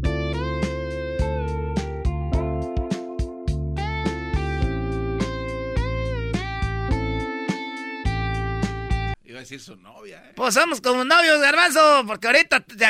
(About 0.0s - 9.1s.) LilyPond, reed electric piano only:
\new Staff \with { instrumentName = "Reed electric piano" } { \time 4/4 \key d \minor \tempo 4 = 105 <c' e' f' a'>1 | <c' f' a' e''>2. <c' e' f' a'>4 | <bis cis' e' g'>1 | <bis cis' e' a'>1 | }